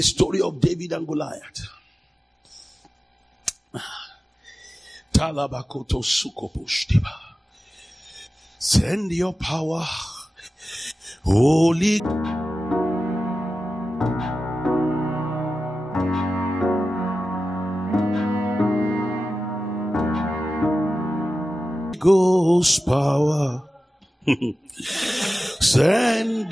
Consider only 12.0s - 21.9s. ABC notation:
X:1
M:3/4
L:1/8
Q:1/4=91
K:D#m
V:1 name="Felt piano"
D,,2 [A,DF]4 | B,,,2 [B,DF]4 | F,,2 [A,CF]4 | G,,2 [B,,G,D]4 |
D,,2 [D,A,D]4 |]
V:2 name="Cello" clef=bass
F,6 | D,6 | A,2 G, F, F,2 | B,2 A,2 G,2 |
F, A, G, F, E,2 |]